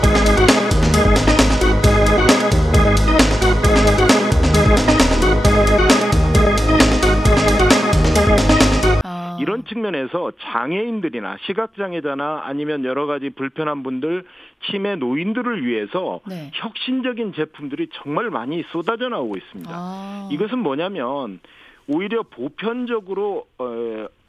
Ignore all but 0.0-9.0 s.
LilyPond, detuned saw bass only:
\new Staff \with { instrumentName = "Detuned saw bass" } { \clef bass \time 4/4 \key gis \minor \tempo 4 = 133 gis,,8. gis,,16 r8 dis,8. gis,,8. gis,,16 r16 gis,,16 r16 | gis,,8. gis,,16 r8 dis,8. gis,,8. gis,,16 r16 gis,,16 r16 | gis,,8. gis,,16 r8 dis,8. gis,,8. dis,,8 gis,,16 r16 | gis,,8. gis,,16 r8 dis,8. gis,,8. gis,,16 r16 gis,,16 r16 |
gis,,8. gis,,16 r8 dis,8. gis,,8. gis,,16 r16 gis,,16 r16 | }